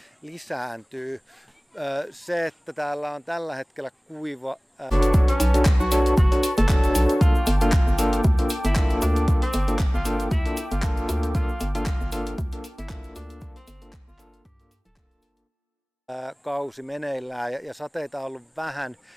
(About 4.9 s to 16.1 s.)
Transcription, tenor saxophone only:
4.90 D4
5.29 C#4
5.80 F#4
6.18 F#4
6.58 A4
7.21 F4
7.61 F4
7.99 F4
8.65 E4
9.02 D4
9.42 C4
9.94 F4
10.31 E4
10.71 F4
11.35 F4
11.75 F4
12.13 F4
12.78 E4
13.16 D4
13.56 C4
14.08 F4
14.45 G4
14.85 A4

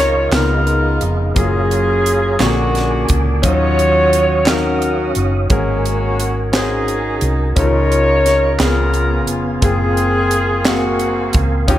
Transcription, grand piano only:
Already playing: C#3 C#4 D#4 F4 A#4
0.32 C#3 B3 D#4 F4 A#4
1.35 F#3 A#3 F4 G#4
2.39 A#2 D3 A#3 F#4 G#4
3.42 D#3 F#3 C#4 D#4 F5
4.45 C#4 D#4 F#4 F5
5.50 G#2 C#4 F#4 G#4 A#4
6.52 C#4 F#4 G#4 C5
7.56 C#3 C#4 D#4 F4 A4
7.65 A#4
8.59 C#3 B3 C#4 F4 G#4
9.61 A#3 C4 F4 G#4
10.65 A#3 C4 G#4 F5
11.68 D#3 C#4 D#4 F4 G4

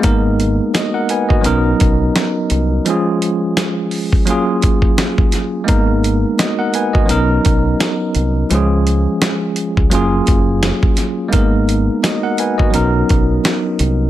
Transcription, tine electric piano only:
0.00 G#3 A#3 B3 D#4
0.04 A#4
0.74 F#4 D#5
0.94 A#4 F#5
1.10 B4 G#5
1.29 F#4 D#5
1.41 F#3 B3 C#4 D#4
1.46 A#4
2.85 F3 G#3 C#4 F4
2.90 G#4
4.25 F#3 A#3 C#4 F4
4.30 G#4
5.64 G#3 A#3 B3 D#4
5.69 A#4
6.39 F#4 D#5
6.59 A#4 F#5
6.75 B4 G#5
6.93 F#4 D#5
7.06 F#3 B3 C#4 D#4
7.11 A#4
8.50 F3 G#3 C#4 F4
8.55 G#4
9.90 F#3 A#3 C#4 F4
9.95 G#4
11.28 G#3 A#3 B3 D#4
11.33 A#4
12.03 F#4 D#5
12.23 A#4 F#5
12.40 B4 G#5
12.58 F#4 D#5
12.70 F#3 B3 C#4 D#4
12.75 A#4

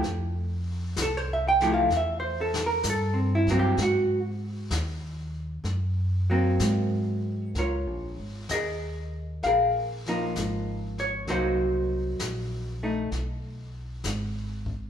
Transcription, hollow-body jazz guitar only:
1.02 A4
1.17 C5
1.33 E5
1.48 G5
1.62 F3 A3 E4 G4
1.74 F5
1.97 E5
2.20 C5
2.41 A4
2.66 A#4
2.90 A4
3.14 C4
3.35 E4
3.50 F#3 A#3 C4
3.59 G4
3.83 F#4
6.30 F#3 A#3 C4
7.58 F4 A#4 C#5
8.51 G#4 A#4 D#5
9.44 G#4 A#4 F5
10.08 F3 A#3 D#4
11.00 C#5
11.28 F#3 A#3 D#4 F#4 C5
12.83 A3 D#4

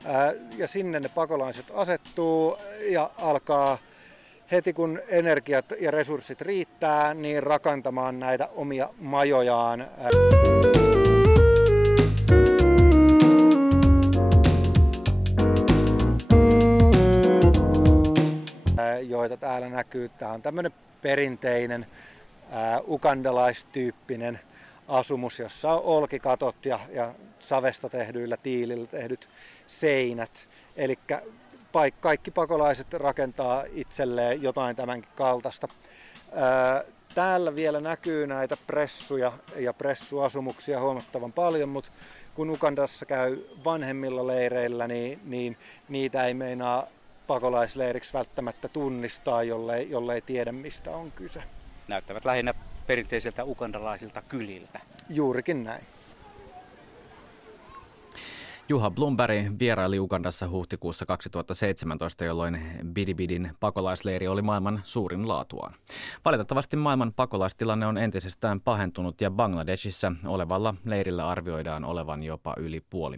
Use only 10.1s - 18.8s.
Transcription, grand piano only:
10.42 G3 A#3 C#4 E4 A#4
10.73 G3 A#3 C#4 E4 A#4
12.28 F#3 A#3 C#4 D#4 A#4
12.35 B3
13.21 F3 B3 C#4 D#4 A#4
14.14 F#3 A#3 C#4 F4 G#4
15.38 G#3 B3 D#4 F#4 A#4
15.68 G#3 B3 D#4 F#4 A#4
16.30 G#3 B3 D#4 F#4 A#4
17.23 G#3 B3 D#4 F4 B4
17.53 G#3 B3 D#4 F4 B4

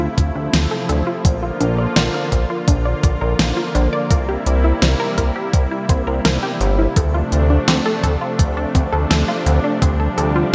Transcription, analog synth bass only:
0.18 D2
0.36 D2
0.54 D2
0.89 D2
1.25 A#1
1.61 A#1
1.97 A#1
2.32 A#1
2.68 A#1
3.03 A#1
3.22 A#1
3.39 A#1
3.75 A#1
4.11 C2
4.46 C2
4.82 C2
5.18 C2
5.53 C2
5.89 C2
6.07 C2
6.25 C2
6.60 G1
6.96 D2
7.32 D2
7.68 D2
8.03 D2
8.39 D2
8.75 D2
8.93 D2
9.11 D2
9.46 D2
9.82 D2
10.18 D2

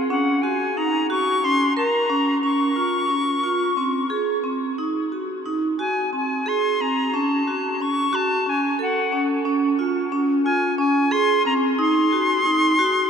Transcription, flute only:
0.10 F#5
0.42 G#5
0.77 A#5
1.11 C#6
1.44 C6
1.77 A#5
2.43 C#6
5.79 G#5
6.16 G#5
6.48 C6
6.81 A#5
7.14 A5
7.82 C#6
8.15 A5
8.49 G#5
8.82 F#5
10.45 G#5
10.78 G#5
11.12 C6
11.46 A#5
11.80 C6

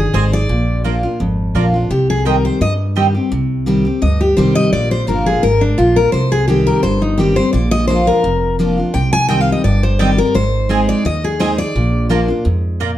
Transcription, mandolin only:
0.14 C4 G#4 D#5 G#5
0.84 A#3 F4 D5 A#5
1.55 A#3 F4 D5 A#5
2.25 C4 G4 D#5 G5
2.96 C4 G4 D#5 G5
9.29 C4 G4 D#5 G5
9.99 C4 G4 D#5 G5
10.70 C4 G#4 D#5 G#5
11.40 C4 G#4 D#5 G#5
12.10 A#3 F4 D5 A#5
12.80 A#3 F4 D5 A#5

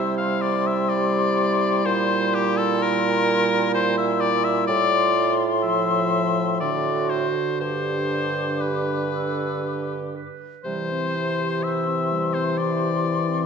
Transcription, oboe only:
Already playing: E5
0.17 F5
0.42 D5
0.67 E5
0.89 D5
1.86 C5
2.34 G4
2.57 A4
2.82 A#4
3.74 C5
3.98 E5
4.20 D5
4.44 E5
4.67 D5
5.63 E5
6.60 D5
7.10 C5
7.60 C5
8.61 B4
10.64 C5
11.63 E5
12.34 C5
12.58 D5

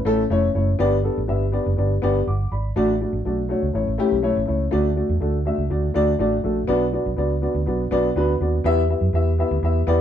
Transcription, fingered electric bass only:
0.05 A1
0.30 F1
0.55 F#1
0.80 G1
1.18 A1
1.29 G1
1.66 F#1
1.78 G1
2.03 G1
2.27 G1
2.52 G#1
2.76 A1
3.13 A1
3.25 B1
3.63 C#2
3.75 A1
3.87 A1
4.12 B1
4.37 A1
4.49 C#2
4.73 D2
5.09 E2
5.21 D2
5.58 C#2
5.70 D2
5.96 D2
6.19 A1
6.44 A#1
6.68 B1
7.06 B1
7.18 C#2
7.55 D2
7.67 B1
7.92 B1
8.16 D2
8.41 D#2
8.64 E2
9.01 F#2
9.13 E2
9.51 D2
9.63 E2
9.87 E2

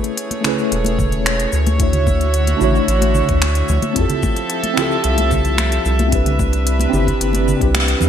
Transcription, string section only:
Already playing: A3 G#4 C#5
1.79 D3 F#4 E5
3.95 F3 G4 A4
6.11 C3 D4 B4

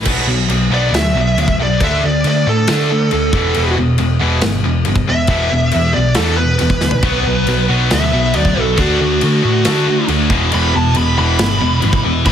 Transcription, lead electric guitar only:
0.74 D5
0.94 E5
1.63 D5
1.85 E5
2.06 D5
2.27 D5
2.49 A4
5.10 E5
5.94 D5
6.15 A4
6.37 B4
7.94 E5
8.36 D5
8.60 A4
8.80 F#4
10.55 B5
10.76 A5
10.97 B5
11.18 B5
12.27 B5

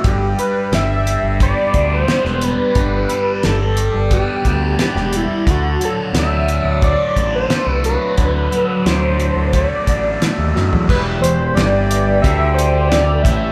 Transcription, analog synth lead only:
0.05 G4
0.39 B4
0.75 E5
1.43 D5
1.94 C5
2.44 B4
3.45 A4
4.13 G4
4.81 G4
5.16 E4
5.51 F#4
5.85 A4
6.19 E5
6.84 D5
7.35 C5
7.69 B4
7.85 B4
8.87 C5
9.56 D5
10.89 B4
11.22 C5
11.55 D5
12.22 E5
12.54 C5
12.89 D5
13.22 E5

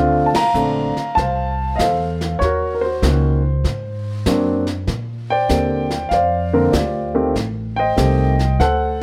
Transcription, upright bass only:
Already playing: D2
0.35 muted upright bass stroke
0.54 A#1
0.96 muted upright bass stroke
1.17 C2
1.79 E2
2.41 D#2
3.02 C#2
3.64 G#2
4.26 F#2
4.87 A#2
5.50 D#2
6.11 F2
6.73 D2
7.35 A1
7.98 C2
8.60 D2

